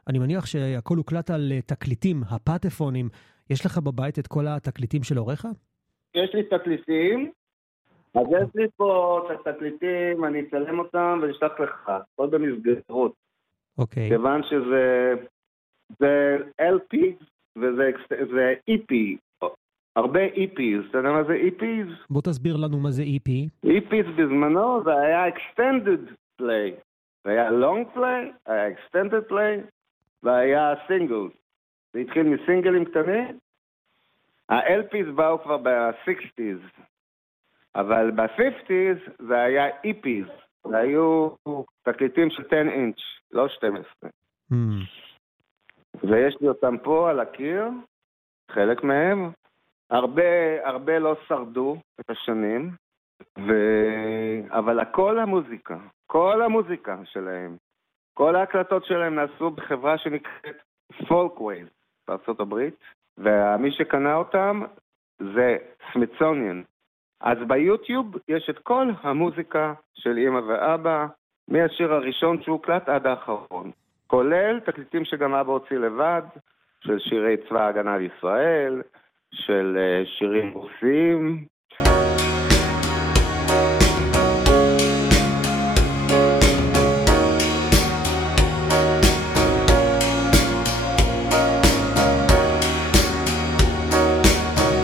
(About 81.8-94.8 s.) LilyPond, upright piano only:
<<
  \new Staff \with { instrumentName = "Upright piano" } { \time 4/4 \key ees \minor \tempo 4 = 92 <ees' ges' bes' des''>2 r8 <ees' ges' bes' des''>4 <ees' ges' bes' des''>8 | <des' f' aes' des''>2 r8 <des' f' aes' des''>4 <des' f' aes' des''>8 | <ees' ges' bes' des''>2 r8 <ees' ges' bes' des''>4 <ees' ges' bes' des''>8 | <des' f' bes' des''>2 r8 <des' f' bes' ees''>4 <des' f' bes' ees''>8 |
<ees' ges' bes' des''>2 r8 <ees' ges' bes' des''>4 <ees' ges' bes' des''>8 | }
  \new Staff \with { instrumentName = "Upright piano" } { \clef bass \time 4/4 \key ees \minor ees4. r2 r8 | des4. r2 r8 | ees4. r2 r8 | bes,4. r2 r8 |
ees4. r2 r8 | }
>>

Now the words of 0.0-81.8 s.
אני מניח שהכל הוקלט על אה, תקליטים, הפטפונים. יש לך בבית את כל התקליטים של הוריך? יש לי תקליטים, אז יש לי פה את התקליטים, אני אצלם אותם ואשלח לך, הכל במסגרות. אוקיי. כיוון שזה זה LP וזה זה EP, הרבה EPs, אתה יודע מה זה EPs? בוא תסביר לנו מה זה EP. EPs בזמנו זה היה extended play, זה היה long play, היה extended play והיה singles. זה התחיל מסינגלים קטנים, ה-LPs באו כבר ב-60's, אבל ב-50's זה היה EPs, זה היו תקליטים של 10 אינץ', לא 12. Mm. ויש לי אותם פה על הקיר, חלק מהם. הרבה, הרבה לא שרדו את השנים, ו... אבל הכל המוזיקה, כל המוזיקה שלהם, כל ההקלטות שלהם נעשו בחברה שנקראת Folkways בארצות הברית, ומי שקנה אותם זה Smithsonian. אז ביוטיוב יש את כל המוזיקה של אימא ואבא, מהשיר הראשון שהוקלט עד האחרון. כולל תקליטים שגם אבא הוציא לבד, של שירי צבא ההגנה לישראל, של אה, שירים רוסיים,